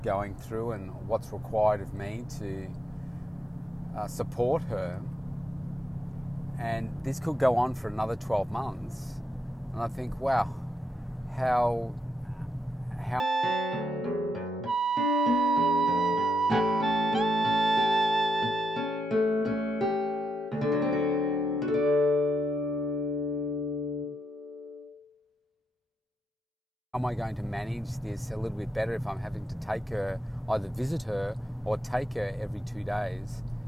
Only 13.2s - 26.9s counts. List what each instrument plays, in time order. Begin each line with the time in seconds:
Already playing: steel-string acoustic guitar D2 C4, harmonica A5
13.43 steel-string acoustic guitar F#3
13.72 steel-string acoustic guitar D2
14.04 steel-string acoustic guitar E2
14.35 steel-string acoustic guitar F#2
14.64 steel-string acoustic guitar G2
14.68 harmonica B5
14.97 steel-string acoustic guitar D4
15.26 steel-string acoustic guitar B3
15.56 steel-string acoustic guitar E2
15.87 steel-string acoustic guitar F2
16.17 steel-string acoustic guitar G2
16.49 steel-string acoustic guitar A2 E3 A3 C#4 G4, harmonica F#5 G#5 B5
16.80 steel-string acoustic guitar C#4, harmonica A5
17.13 steel-string acoustic guitar A3, harmonica A5
17.44 steel-string acoustic guitar A2 C#4
17.77 steel-string acoustic guitar G4
18.42 steel-string acoustic guitar A2
18.76 steel-string acoustic guitar C#4
19.11 steel-string acoustic guitar A3
19.45 steel-string acoustic guitar A2 C#4
19.81 steel-string acoustic guitar G4
20.52 steel-string acoustic guitar D2
20.61 steel-string acoustic guitar D3
20.72 steel-string acoustic guitar F#3
20.82 steel-string acoustic guitar C4
20.93 steel-string acoustic guitar F#4
21.62 steel-string acoustic guitar F#4
21.68 steel-string acoustic guitar A4
21.74 steel-string acoustic guitar D5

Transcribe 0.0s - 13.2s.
going through and what's required of me to uh, support her. And this could go on for another 12 months and I think, wow, how how